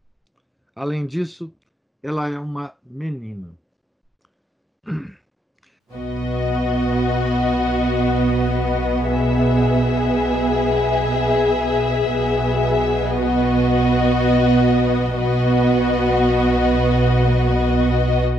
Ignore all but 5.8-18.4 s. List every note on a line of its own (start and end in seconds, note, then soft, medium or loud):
5.93 12.08 B1 soft
5.93 12.08 B2 soft
5.93 12.08 B3 soft
5.93 9.07 F#4 soft
5.93 9.06 D#5 soft
9.11 13.13 G#4 soft
9.11 13.08 E5 soft
12.12 15.15 B1 soft
12.12 15.14 B2 soft
12.12 15.14 B3 soft
13.13 15.18 F#4 soft
13.13 15.17 D#5 soft
15.17 18.22 B1 soft
15.17 18.22 B2 soft
15.17 18.22 B3 soft
15.17 18.22 F#4 soft
15.17 18.22 D#5 soft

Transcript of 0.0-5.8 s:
Além disso, ela é uma menina.